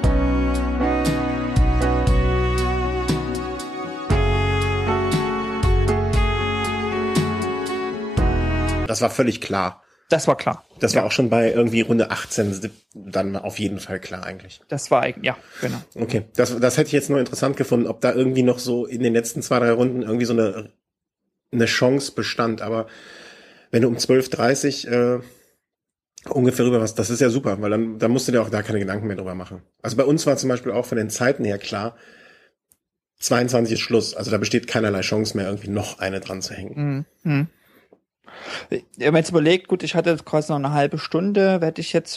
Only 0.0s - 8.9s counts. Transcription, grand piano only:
0, 0, Header, 1, 2, 480
1, 0, Start_track
1, 0, Key_signature, 5, "major"
1, 0, Tempo, 1016949
1, 18, Time_signature, 4, 2, 24, 8
1, 4182, End_track
2, 0, Start_track
2, 0, Title_t, "Grand piano"
2, 0, Program_c, 0, 0
2, 0, Control_c, 0, 64, 127
2, 16, Note_on_c, 0, 59, 64
2, 17, Note_on_c, 0, 47, 59
2, 18, Note_on_c, 0, 54, 62
2, 19, Note_on_c, 0, 61, 61
2, 21, Note_on_c, 0, 63, 75
2, 23, Control_c, 0, 64, 0
2, 105, Control_c, 0, 64, 127
2, 359, Note_off_c, 0, 59, 0
2, 361, Note_off_c, 0, 61, 0
2, 361, Note_off_c, 0, 63, 0
2, 376, Note_on_c, 0, 59, 64
2, 380, Note_on_c, 0, 61, 60
2, 382, Note_on_c, 0, 66, 71
2, 719, Note_off_c, 0, 47, 0
2, 719, Note_off_c, 0, 54, 0
2, 833, Note_off_c, 0, 59, 0
2, 835, Note_off_c, 0, 61, 0
2, 836, Note_off_c, 0, 66, 0
2, 852, Note_on_c, 0, 59, 69
2, 856, Note_on_c, 0, 61, 56
2, 861, Note_on_c, 0, 66, 79
2, 1767, Note_off_c, 0, 59, 0
2, 1769, Note_off_c, 0, 61, 0
2, 1771, Note_off_c, 0, 66, 0
2, 1933, Note_on_c, 0, 57, 72
2, 1937, Note_on_c, 0, 49, 61
2, 1937, Note_on_c, 0, 66, 61
2, 1940, Note_on_c, 0, 68, 82
2, 1945, Control_c, 0, 64, 0
2, 2036, Control_c, 0, 64, 127
2, 2278, Note_off_c, 0, 57, 0
2, 2280, Note_off_c, 0, 66, 0
2, 2281, Note_off_c, 0, 68, 0
2, 2297, Note_on_c, 0, 57, 67
2, 2301, Note_on_c, 0, 66, 59
2, 2305, Note_on_c, 0, 69, 70
2, 2639, Note_off_c, 0, 49, 0
2, 2753, Note_off_c, 0, 57, 0
2, 2756, Note_off_c, 0, 66, 0
2, 2757, Note_off_c, 0, 69, 0
2, 2773, Note_on_c, 0, 57, 71
2, 2777, Note_on_c, 0, 66, 62
2, 2779, Note_on_c, 0, 68, 80
2, 3688, Note_off_c, 0, 57, 0
2, 3690, Note_off_c, 0, 66, 0
2, 3690, Note_off_c, 0, 68, 0
2, 3859, Note_on_c, 0, 56, 63
2, 3860, Note_on_c, 0, 52, 60
2, 3862, Note_on_c, 0, 47, 61
2, 3864, Control_c, 0, 64, 0
2, 3865, Note_on_c, 0, 66, 79
2, 3935, Control_c, 0, 64, 127
2, 4182, Note_off_c, 0, 47, 0
2, 4182, Note_off_c, 0, 52, 0
2, 4182, Note_off_c, 0, 56, 0
2, 4182, Note_off_c, 0, 66, 0
2, 4182, End_track
0, 0, End_of_file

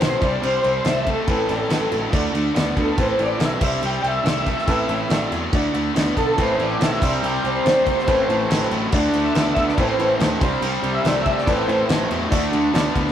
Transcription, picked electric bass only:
0, 0, Header, 1, 2, 480
1, 0, Start_track
1, 0, Tempo, 424628
1, 1442, Time_signature, 4, 2, 24, 8
1, 14824, End_track
2, 0, Start_track
2, 0, Title_t, "Picked electric bass"
2, 0, Program_c, 0, 34
2, 6, Note_on_c, 0, 35, 84
2, 165, Note_off_c, 0, 35, 0
2, 248, Note_on_c, 0, 36, 81
2, 407, Note_off_c, 0, 36, 0
2, 489, Note_on_c, 0, 36, 97
2, 648, Note_off_c, 0, 36, 0
2, 731, Note_on_c, 0, 36, 82
2, 889, Note_off_c, 0, 36, 0
2, 967, Note_on_c, 0, 36, 86
2, 1288, Note_off_c, 0, 36, 0
2, 1444, Note_on_c, 0, 33, 97
2, 1605, Note_off_c, 0, 33, 0
2, 1690, Note_on_c, 0, 33, 92
2, 1849, Note_off_c, 0, 33, 0
2, 1927, Note_on_c, 0, 33, 86
2, 2087, Note_off_c, 0, 33, 0
2, 2174, Note_on_c, 0, 33, 85
2, 2332, Note_off_c, 0, 33, 0
2, 2406, Note_on_c, 0, 38, 98
2, 2567, Note_off_c, 0, 38, 0
2, 2648, Note_on_c, 0, 38, 87
2, 2808, Note_off_c, 0, 38, 0
2, 2894, Note_on_c, 0, 38, 94
2, 3053, Note_off_c, 0, 38, 0
2, 3128, Note_on_c, 0, 38, 88
2, 3289, Note_off_c, 0, 38, 0
2, 3369, Note_on_c, 0, 33, 95
2, 3530, Note_off_c, 0, 33, 0
2, 3605, Note_on_c, 0, 33, 88
2, 3767, Note_off_c, 0, 33, 0
2, 3842, Note_on_c, 0, 35, 88
2, 4005, Note_off_c, 0, 35, 0
2, 4086, Note_on_c, 0, 36, 89
2, 4248, Note_off_c, 0, 36, 0
2, 4326, Note_on_c, 0, 36, 93
2, 4488, Note_off_c, 0, 36, 0
2, 4562, Note_on_c, 0, 36, 90
2, 4726, Note_off_c, 0, 36, 0
2, 4797, Note_on_c, 0, 36, 88
2, 5124, Note_off_c, 0, 36, 0
2, 5287, Note_on_c, 0, 33, 97
2, 5449, Note_off_c, 0, 33, 0
2, 5528, Note_on_c, 0, 33, 97
2, 5690, Note_off_c, 0, 33, 0
2, 5766, Note_on_c, 0, 33, 89
2, 5929, Note_off_c, 0, 33, 0
2, 6005, Note_on_c, 0, 40, 84
2, 6168, Note_off_c, 0, 40, 0
2, 6253, Note_on_c, 0, 38, 96
2, 6414, Note_off_c, 0, 38, 0
2, 6487, Note_on_c, 0, 38, 87
2, 6650, Note_off_c, 0, 38, 0
2, 6727, Note_on_c, 0, 38, 86
2, 6890, Note_off_c, 0, 38, 0
2, 6974, Note_on_c, 0, 35, 82
2, 7135, Note_off_c, 0, 35, 0
2, 7216, Note_on_c, 0, 33, 88
2, 7376, Note_off_c, 0, 33, 0
2, 7448, Note_on_c, 0, 33, 98
2, 7611, Note_off_c, 0, 33, 0
2, 7689, Note_on_c, 0, 35, 87
2, 7851, Note_off_c, 0, 35, 0
2, 7934, Note_on_c, 0, 36, 91
2, 8095, Note_off_c, 0, 36, 0
2, 8173, Note_on_c, 0, 36, 99
2, 8334, Note_off_c, 0, 36, 0
2, 8414, Note_on_c, 0, 36, 88
2, 8575, Note_off_c, 0, 36, 0
2, 8655, Note_on_c, 0, 36, 87
2, 8977, Note_off_c, 0, 36, 0
2, 9137, Note_on_c, 0, 33, 96
2, 9297, Note_off_c, 0, 33, 0
2, 9369, Note_on_c, 0, 33, 97
2, 9531, Note_off_c, 0, 33, 0
2, 9608, Note_on_c, 0, 33, 82
2, 9770, Note_off_c, 0, 33, 0
2, 9849, Note_on_c, 0, 33, 90
2, 10011, Note_off_c, 0, 33, 0
2, 10092, Note_on_c, 0, 38, 97
2, 10253, Note_off_c, 0, 38, 0
2, 10330, Note_on_c, 0, 38, 90
2, 10491, Note_off_c, 0, 38, 0
2, 10572, Note_on_c, 0, 38, 92
2, 10732, Note_off_c, 0, 38, 0
2, 10814, Note_on_c, 0, 38, 86
2, 10973, Note_off_c, 0, 38, 0
2, 11054, Note_on_c, 0, 33, 94
2, 11213, Note_off_c, 0, 33, 0
2, 11289, Note_on_c, 0, 33, 90
2, 11450, Note_off_c, 0, 33, 0
2, 11527, Note_on_c, 0, 38, 93
2, 11688, Note_off_c, 0, 38, 0
2, 11770, Note_on_c, 0, 36, 87
2, 11930, Note_off_c, 0, 36, 0
2, 12002, Note_on_c, 0, 36, 96
2, 12164, Note_off_c, 0, 36, 0
2, 12242, Note_on_c, 0, 36, 92
2, 12404, Note_off_c, 0, 36, 0
2, 12484, Note_on_c, 0, 36, 90
2, 12806, Note_off_c, 0, 36, 0
2, 12968, Note_on_c, 0, 33, 97
2, 13127, Note_off_c, 0, 33, 0
2, 13205, Note_on_c, 0, 33, 101
2, 13365, Note_off_c, 0, 33, 0
2, 13439, Note_on_c, 0, 33, 88
2, 13601, Note_off_c, 0, 33, 0
2, 13682, Note_on_c, 0, 40, 94
2, 13843, Note_off_c, 0, 40, 0
2, 13927, Note_on_c, 0, 38, 96
2, 14086, Note_off_c, 0, 38, 0
2, 14160, Note_on_c, 0, 38, 89
2, 14321, Note_off_c, 0, 38, 0
2, 14395, Note_on_c, 0, 38, 89
2, 14558, Note_off_c, 0, 38, 0
2, 14645, Note_on_c, 0, 38, 89
2, 14805, Note_off_c, 0, 38, 0
2, 14824, End_track
0, 0, End_of_file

